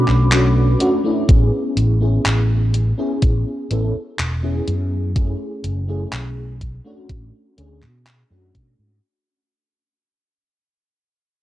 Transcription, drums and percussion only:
0.08 clap
0.32 clap, closed hi-hat
0.80 closed hi-hat
1.29 kick, closed hi-hat
1.77 closed hi-hat
2.26 clap, closed hi-hat
2.74 closed hi-hat
3.22 kick, closed hi-hat
3.71 closed hi-hat
4.19 clap, closed hi-hat
4.68 closed hi-hat
5.16 kick, closed hi-hat
5.64 closed hi-hat
6.13 clap, closed hi-hat
6.61 kick, closed hi-hat
7.09 kick, closed hi-hat
7.58 closed hi-hat
7.82 clap
8.07 clap, closed hi-hat
8.55 kick, closed hi-hat

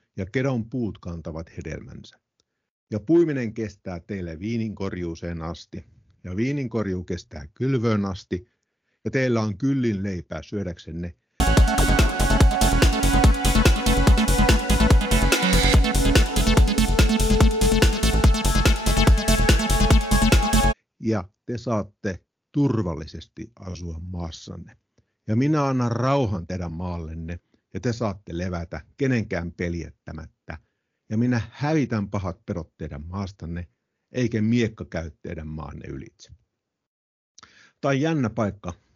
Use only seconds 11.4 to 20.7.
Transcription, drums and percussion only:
11.47 closed hi-hat
11.57 kick, closed hi-hat, ride
11.68 closed hi-hat
11.78 open hi-hat, ride
11.88 closed hi-hat
11.99 kick, snare, closed hi-hat, ride
12.09 closed hi-hat
12.20 open hi-hat, ride
12.30 closed hi-hat
12.40 kick, closed hi-hat, ride
12.51 closed hi-hat
12.61 open hi-hat, ride
12.72 closed hi-hat
12.82 kick, snare, closed hi-hat, ride
12.93 closed hi-hat
13.03 open hi-hat, ride
13.13 closed hi-hat
13.24 kick, closed hi-hat, ride
13.34 closed hi-hat
13.45 open hi-hat, ride
13.55 closed hi-hat
13.65 kick, snare, closed hi-hat, ride
13.76 closed hi-hat
13.86 open hi-hat, ride
13.97 closed hi-hat
14.07 kick, closed hi-hat, ride
14.18 snare, closed hi-hat
14.28 open hi-hat, ride
14.38 closed hi-hat
14.49 kick, snare, closed hi-hat, ride
14.59 closed hi-hat
14.70 open hi-hat, ride
14.80 closed hi-hat
14.90 kick, closed hi-hat, ride
15.01 closed hi-hat
15.11 open hi-hat, ride
15.22 closed hi-hat
15.32 snare, closed hi-hat, ride
15.43 closed hi-hat
15.53 open hi-hat, ride
15.63 closed hi-hat
15.74 kick, closed hi-hat, ride
15.84 closed hi-hat
15.95 open hi-hat, ride
16.05 closed hi-hat
16.15 kick, snare, closed hi-hat, ride
16.26 closed hi-hat
16.36 open hi-hat, ride
16.47 closed hi-hat
16.57 kick, closed hi-hat, ride
16.68 closed hi-hat
16.78 open hi-hat, ride
16.88 closed hi-hat
16.99 kick, snare, closed hi-hat, ride
17.09 closed hi-hat
17.20 open hi-hat, ride
17.30 closed hi-hat
17.40 kick, closed hi-hat, ride
17.51 closed hi-hat
17.61 open hi-hat, ride
17.72 closed hi-hat
17.82 kick, snare, closed hi-hat, ride
17.93 closed hi-hat
18.03 open hi-hat, ride
18.13 closed hi-hat
18.24 kick, closed hi-hat, ride
18.34 closed hi-hat
18.45 open hi-hat, ride
18.55 closed hi-hat
18.65 kick, snare, closed hi-hat, ride
18.76 closed hi-hat
18.86 open hi-hat, ride
18.97 closed hi-hat
19.07 kick, closed hi-hat, ride
19.18 closed hi-hat
19.28 open hi-hat, ride
19.38 closed hi-hat
19.49 kick, snare, closed hi-hat, ride
19.59 closed hi-hat
19.70 open hi-hat, ride
19.80 closed hi-hat
19.90 kick, closed hi-hat, ride
20.01 closed hi-hat
20.11 open hi-hat, ride
20.22 closed hi-hat
20.32 kick, snare, closed hi-hat, ride
20.43 closed hi-hat
20.53 open hi-hat, ride
20.63 closed hi-hat

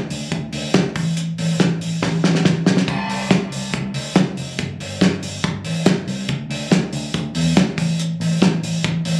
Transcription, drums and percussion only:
0.10 open hi-hat
0.32 kick, closed hi-hat
0.53 open hi-hat
0.74 kick, snare, closed hi-hat
0.96 kick, open hi-hat
1.17 closed hi-hat
1.38 open hi-hat
1.60 kick, snare, closed hi-hat
1.81 open hi-hat
2.02 kick, snare
2.24 snare
2.35 snare
2.45 kick, snare
2.66 snare
2.77 snare
2.88 kick, crash
3.10 open hi-hat
3.31 kick, snare, closed hi-hat
3.52 open hi-hat
3.74 kick, closed hi-hat
3.94 open hi-hat
4.15 kick, snare, closed hi-hat
4.37 open hi-hat
4.59 kick, closed hi-hat
4.80 open hi-hat
5.01 kick, snare, closed hi-hat
5.23 open hi-hat
5.44 kick, closed hi-hat
5.65 open hi-hat
5.86 kick, snare, closed hi-hat
6.08 open hi-hat
6.29 kick, closed hi-hat
6.51 open hi-hat
6.71 kick, snare, closed hi-hat
6.93 open hi-hat
7.14 kick, closed hi-hat
7.35 open hi-hat
7.57 kick, snare, closed hi-hat
7.78 kick, open hi-hat
7.99 closed hi-hat
8.21 open hi-hat
8.42 kick, snare, closed hi-hat
8.63 open hi-hat
8.84 kick, closed hi-hat
9.05 open hi-hat

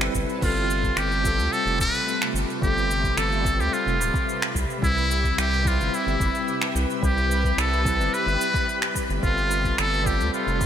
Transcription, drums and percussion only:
0.01 finger snap, shaker
0.15 kick, shaker
0.29 shaker
0.42 kick, crash, shaker
0.57 shaker
0.70 shaker
0.84 kick, shaker
0.97 finger snap, shaker
1.12 shaker
1.25 kick, shaker
1.39 shaker
1.53 shaker
1.67 shaker
1.80 kick, shaker
1.95 shaker
2.08 shaker
2.22 finger snap, shaker
2.36 shaker
2.50 shaker
2.62 kick, shaker
2.78 shaker
2.91 shaker
3.04 kick, shaker
3.17 finger snap, shaker
3.32 shaker
3.45 kick, shaker
3.60 shaker
3.73 shaker
3.88 shaker
4.01 shaker
4.14 kick, shaker
4.29 shaker
4.42 finger snap, shaker
4.55 kick, shaker
4.70 shaker
4.83 kick, shaker
4.98 shaker
5.11 shaker
5.24 kick, shaker
5.38 finger snap, shaker
5.53 shaker
5.65 kick, shaker
5.81 shaker
5.94 shaker
6.08 shaker
6.20 kick, shaker
6.35 shaker
6.48 shaker
6.62 finger snap, shaker
6.76 shaker
6.90 shaker
7.03 kick, shaker
7.18 shaker
7.31 shaker
7.44 kick, shaker
7.58 finger snap, shaker
7.73 shaker
7.85 kick, shaker
8.01 shaker
8.14 shaker
8.28 shaker
8.41 shaker
8.54 kick, shaker
8.69 shaker
8.82 finger snap, shaker
8.95 kick, shaker
9.10 shaker
9.23 kick, shaker
9.38 shaker
9.51 shaker
9.65 kick, shaker
9.78 finger snap, shaker
9.93 shaker
10.06 kick, shaker
10.20 shaker
10.34 shaker
10.48 shaker
10.61 kick, shaker

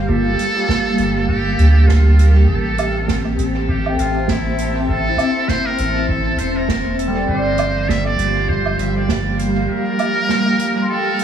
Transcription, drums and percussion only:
0.09 kick
0.39 closed hi-hat
0.69 kick, snare
0.98 closed hi-hat
1.29 kick
1.59 closed hi-hat
1.89 kick, snare
2.19 closed hi-hat
2.49 kick
2.78 closed hi-hat, low woodblock
3.08 kick, snare
3.39 closed hi-hat
3.69 kick
3.86 low woodblock
3.99 closed hi-hat
4.28 kick, snare
4.58 closed hi-hat
4.89 kick
5.18 closed hi-hat, low woodblock
5.48 kick, snare
5.78 closed hi-hat
6.09 kick
6.38 closed hi-hat
6.69 kick, snare
6.99 closed hi-hat
7.29 kick
7.58 closed hi-hat, low woodblock
7.89 kick, snare
8.19 closed hi-hat
8.49 kick
8.66 low woodblock
8.79 closed hi-hat
9.09 kick, snare
9.39 closed hi-hat
9.99 closed hi-hat, low woodblock
10.29 snare
10.59 closed hi-hat
11.19 closed hi-hat

